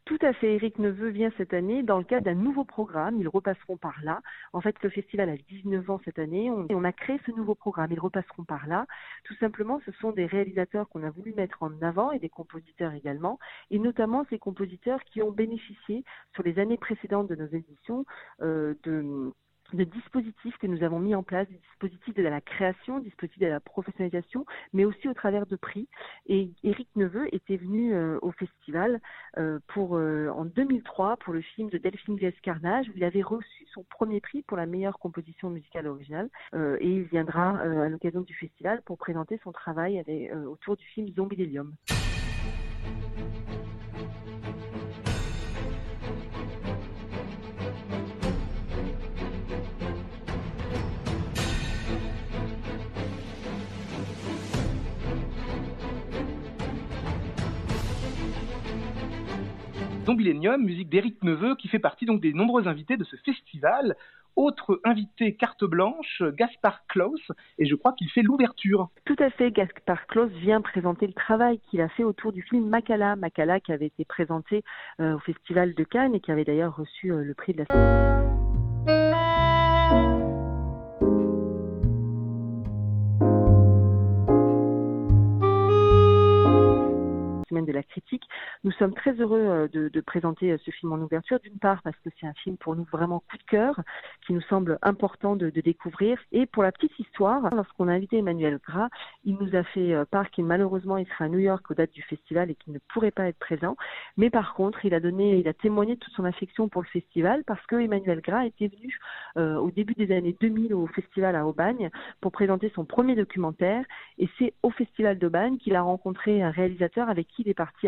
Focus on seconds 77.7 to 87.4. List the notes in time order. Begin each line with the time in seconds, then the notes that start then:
Already playing: C#4
77.73 G1 A#3 C#4 F4 G4
78.54 A#1
78.87 D#4
79.12 E4
79.36 C2
79.90 A#3 C#4 E4 A#4
80.18 C#2
80.76 muted upright bass stroke
81.01 F2 G#3 C4 D#4 G4
81.83 A#2
82.65 G#2
83.20 G#3 C4 D#4 F4
83.47 G2
84.27 A#2 C4 D4 F4 G#4
85.09 G#2
85.41 G4
85.69 G#4
85.90 G2
86.45 C4 D4 F4 G#4
86.69 F2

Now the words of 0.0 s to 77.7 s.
Tout à fait, Éric Neveu vient cette année dans le cadre d'un nouveau programme. Ils repasseront par là. En fait, le festival a 19 ans cette année et on a créé ce nouveau programme. Ils repasseront par là. Tout simplement, ce sont des réalisateurs qu'on a voulu mettre en avant et des compositeurs également. Et notamment ces compositeurs qui ont bénéficié sur les années précédentes de nos éditions euh, de de dispositifs que nous avons mis en place, dispositifs de la création, dispositifs de la professionnalisation, mais aussi au travers de prix. Et Eric Neveu était venu euh, au festival euh, pour euh, en 2003 pour le film de Delphine Glaise Carnage où il avait reçu son premier prix pour la meilleure composition musicale originale et il viendra à l'occasion du festival pour présenter son travail avec, autour du film Zombie Zombilenium, musique d'Éric Neveu, qui fait partie donc des nombreux invités de ce festival autre invité carte blanche, Gaspard Klaus, et je crois qu'il fait l'ouverture. Tout à fait, Gaspard Klaus vient présenter le travail qu'il a fait autour du film Makala, Makala qui avait été présenté euh, au Festival de Cannes et qui avait d'ailleurs reçu euh, le prix de la